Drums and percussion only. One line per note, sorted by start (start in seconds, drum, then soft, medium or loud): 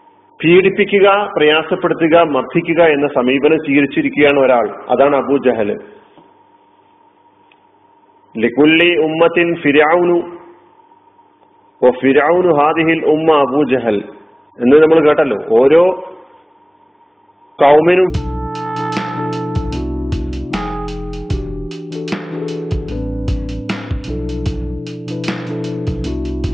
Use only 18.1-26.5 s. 18.14 kick loud
18.14 closed hi-hat medium
18.55 closed hi-hat medium
18.76 closed hi-hat medium
18.92 closed hi-hat medium
18.97 finger snap medium
18.97 snare loud
19.33 closed hi-hat medium
19.55 kick loud
19.55 closed hi-hat soft
19.72 closed hi-hat medium
20.12 kick medium
20.12 closed hi-hat medium
20.33 closed hi-hat soft
20.53 finger snap medium
20.53 snare loud
20.53 closed hi-hat medium
20.88 closed hi-hat medium
21.13 closed hi-hat soft
21.30 kick loud
21.30 closed hi-hat medium
21.71 closed hi-hat medium
21.92 closed hi-hat medium
22.08 closed hi-hat medium
22.12 finger snap medium
22.12 snare loud
22.48 closed hi-hat medium
22.71 kick loud
22.71 closed hi-hat soft
22.88 closed hi-hat medium
23.28 kick medium
23.28 closed hi-hat medium
23.49 closed hi-hat soft
23.69 finger snap medium
23.69 snare loud
23.69 closed hi-hat medium
23.91 kick medium
24.04 closed hi-hat medium
24.29 closed hi-hat soft
24.46 kick loud
24.46 closed hi-hat medium
24.87 closed hi-hat medium
25.08 closed hi-hat medium
25.24 closed hi-hat medium
25.28 finger snap medium
25.28 snare loud
25.47 closed hi-hat soft
25.64 closed hi-hat medium
25.87 kick medium
25.87 closed hi-hat soft
26.04 closed hi-hat medium
26.25 closed hi-hat soft
26.44 kick medium
26.44 closed hi-hat medium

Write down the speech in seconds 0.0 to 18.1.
പീഡിപ്പിക്കുക പ്രയാസപ്പെടുത്തുക മർദ്ദിക്കുക എന്ന സമീപനം സ്വീകരിച്ചിരിക്കുകയാണ് ഒരാൾ. അതാണ് അബൂ ജഹൽ. ലിക്കുല്ലി ഉമ്മത്തിൻ ഫിരാവുനു ഓ ഫിരാവുനു ഹാദിഹിൽ ഉമ്മ അബൂ ജഹൽ. എന്ന് നമ്മൾ കേട്ടല്ലോ. ഓരോ കൗമിനും